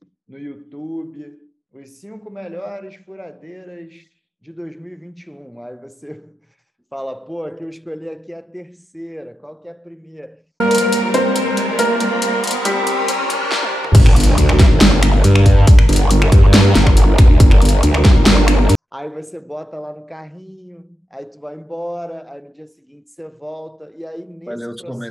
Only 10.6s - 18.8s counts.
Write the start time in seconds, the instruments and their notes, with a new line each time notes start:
Already playing: ambient pad G3 F4 A#4 D5, string section G3 C4 A#4, felt piano A#3 A#4, riser
10.71 closed hi-hat
10.75 closed hi-hat
10.78 closed hi-hat
10.93 closed hi-hat
11.14 felt piano C4 C5, closed hi-hat
11.36 closed hi-hat
11.57 closed hi-hat
11.79 felt piano A#3 A#4, closed hi-hat
12.00 closed hi-hat
12.22 closed hi-hat
12.44 closed hi-hat
12.47 closed hi-hat
12.51 closed hi-hat
12.65 felt piano G3 G4, closed hi-hat
12.87 closed hi-hat
13.08 closed hi-hat, swell
13.30 closed hi-hat
13.52 snare
13.63 high tom
13.84 mid tom
13.95 wobble bass G1, string section G3 D4 A#4, kick, closed hi-hat, crash, impact
14.06 finger snap
14.16 closed hi-hat
14.20 closed hi-hat
14.23 closed hi-hat
14.38 wobble bass D2, closed hi-hat
14.49 finger snap
14.59 kick, snare, closed hi-hat
14.71 wobble bass G1
14.81 wobble bass G1, snare, closed hi-hat
15.03 finger snap, closed hi-hat
15.24 wobble bass G2, closed hi-hat
15.35 finger snap
15.46 kick, closed hi-hat
15.67 kick, closed hi-hat
15.79 finger snap
15.89 wobble bass G1, closed hi-hat
15.93 closed hi-hat
15.96 closed hi-hat
16.11 closed hi-hat
16.22 finger snap
16.32 wobble bass G2, kick, closed hi-hat
16.54 snare, closed hi-hat
16.75 wobble bass G1, snare, closed hi-hat
16.87 finger snap, kick
16.97 closed hi-hat
17.18 wobble bass A1, finger snap, kick, closed hi-hat
17.30 wobble bass D2
17.40 wobble bass G1, kick, closed hi-hat
17.51 finger snap
17.62 closed hi-hat
17.65 closed hi-hat
17.69 closed hi-hat
17.83 wobble bass D2, closed hi-hat
17.94 finger snap
18.05 kick, snare, closed hi-hat
18.16 wobble bass G1
18.26 wobble bass G1, snare, closed hi-hat
18.48 finger snap, closed hi-hat
18.69 wobble bass G2, closed hi-hat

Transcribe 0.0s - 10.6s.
No YouTube, os cinco melhores furadeiras de 2021. Aí você fala, pô, que eu escolhi aqui a terceira, qual que é a primeira?